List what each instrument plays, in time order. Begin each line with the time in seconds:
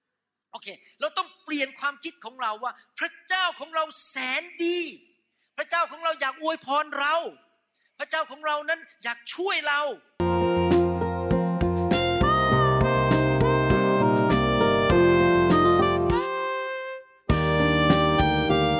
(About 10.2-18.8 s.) Already playing: fingered electric bass F2, harmonium F3 C4 A#4, nylon-string guitar F3 A#3 D4 A#4, harmonica A#4
10.25 shaker
10.41 nylon-string guitar C4, shaker
10.56 fingered electric bass F2, shaker
10.71 nylon-string guitar F4, snare, clap, shaker
10.86 shaker
11.01 nylon-string guitar A#4, shaker
11.15 shaker
11.31 fingered electric bass F3, nylon-string guitar C4, kick, shaker
11.46 shaker
11.61 fingered electric bass F2, nylon-string guitar F4, kick, shaker
11.76 snare, shaker
11.90 fingered electric bass F1, nylon-string guitar C4, harmonica F5, snare, clap, shaker
12.06 shaker
12.21 fingered electric bass C2, nylon-string guitar C3, harmonium C3 A#3 D#4, harmonica D#5, kick, shaker
12.35 shaker
12.51 nylon-string guitar C3, shaker
12.62 harmonica D5, shaker
12.80 nylon-string guitar A#3, harmonica C5, kick
12.95 fingered electric bass C2, shaker
13.11 nylon-string guitar D#4, snare, clap, shaker
13.27 shaker
13.41 nylon-string guitar A#4, harmonica C5, kick, shaker
13.55 shaker
13.70 fingered electric bass C3, nylon-string guitar G3, kick, shaker
13.85 shaker
14.00 fingered electric bass A#2, nylon-string guitar D#4, harmonica A#4, shaker
14.15 snare, shaker
14.29 fingered electric bass C2, nylon-string guitar A#3, harmonica D5, snare, clap, shaker
14.45 shaker
14.60 fingered electric bass G1, nylon-string guitar A#4, shaker
14.74 shaker
14.89 fingered electric bass F1, nylon-string guitar F3, harmonium G3 A3 F4, harmonica C5, kick, shaker
15.04 shaker
15.19 nylon-string guitar C4, shaker
15.35 fingered electric bass F1, shaker
15.50 nylon-string guitar D#4, harmonica D#5, snare, clap, shaker
15.65 nylon-string guitar F4, shaker
15.79 nylon-string guitar G4, harmonica D5, shaker
15.95 shaker
16.10 harmonica C5, kick, crash
17.29 fingered electric bass D#2, nylon-string guitar D#3, harmonium G3 A#3 G4, harmonica D5, kick, crash
17.60 nylon-string guitar D4, shaker
17.75 shaker
17.90 nylon-string guitar G4, snare, clap, shaker
18.19 fingered electric bass D2, harmonica G5, kick, shaker
18.34 shaker
18.49 fingered electric bass D2, nylon-string guitar G4, harmonica F5, shaker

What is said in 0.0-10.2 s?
โอเคเราต้องเปลี่ยนความคิดของเราว่า พระเจ้าของเราแสนดีพระเจ้าของเราอยากอวยพรเราพระเจ้าของเรานั้นอยากช่วยเรา